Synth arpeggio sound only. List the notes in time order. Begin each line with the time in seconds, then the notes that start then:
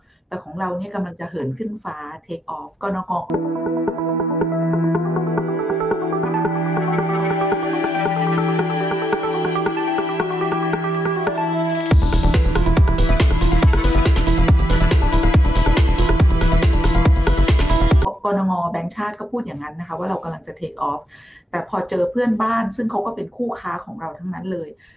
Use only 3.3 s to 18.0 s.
3.34 D4
3.45 D4
3.55 E4
3.66 B4
3.77 E4
3.88 E5
3.98 E4
4.09 E4
4.20 E4
4.30 D4
4.41 E4
4.52 E5
4.63 E5
4.73 F4
4.84 E4
4.95 F4
5.05 G4
5.16 F#4
5.27 A4
5.37 G4
5.48 G4
5.59 A4
5.70 G4
5.80 A4
5.91 F#4
6.02 F#4
6.13 G4
6.23 G4
6.34 A5
6.45 G5
6.55 G4
6.66 G4
6.77 F#4
6.88 F#4
6.98 G4
7.09 G4
7.20 G4
7.30 G5
7.41 G4
7.52 G4
7.63 G4
7.73 F#4
7.84 G4
7.95 G5
8.05 G5
8.16 A4
8.27 G4
8.38 A4
8.48 G4
8.59 F#4
8.70 A4
8.80 G4
8.91 G4
9.02 A4
9.13 G4
9.23 A4
9.34 F#4
9.45 F#4
9.55 G4
9.66 G4
9.77 A5
9.88 G5
9.98 G4
10.09 G4
10.20 F#4
10.30 F#4
10.41 G4
10.52 G4
10.63 G4
10.73 G5
10.84 G4
10.95 G4
11.05 G4
11.16 F#4
11.27 D5
11.38 A5
11.91 E4
12.02 D4
12.13 E4
12.23 D4
12.34 B4
12.45 D4
12.55 F4
12.66 E4
12.77 G4
12.88 E4
12.98 B4
13.09 E5
13.20 E4
13.30 D4
13.41 F4
13.52 F5
13.63 E4
13.73 E4
13.84 B4
13.95 E5
14.05 E4
14.16 D4
14.27 E4
14.38 F5
14.48 G4
14.59 G4
14.70 B4
14.80 E5
14.91 E4
15.02 D4
15.13 E4
15.23 F5
15.34 E4
15.45 D4
15.55 E4
15.66 D4
15.77 B4
15.88 D4
15.98 F4
16.09 E4
16.20 G4
16.30 E4
16.41 B4
16.52 E5
16.62 E4
16.73 D4
16.84 F4
16.95 F5
17.05 E4
17.16 E4
17.27 B4
17.38 E5
17.48 E4
17.59 D4
17.70 E4
17.80 F5
17.91 G4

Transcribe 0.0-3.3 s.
แต่ของเราเนี่ยกำลังจะเหินขึ้นฟ้า take off กนง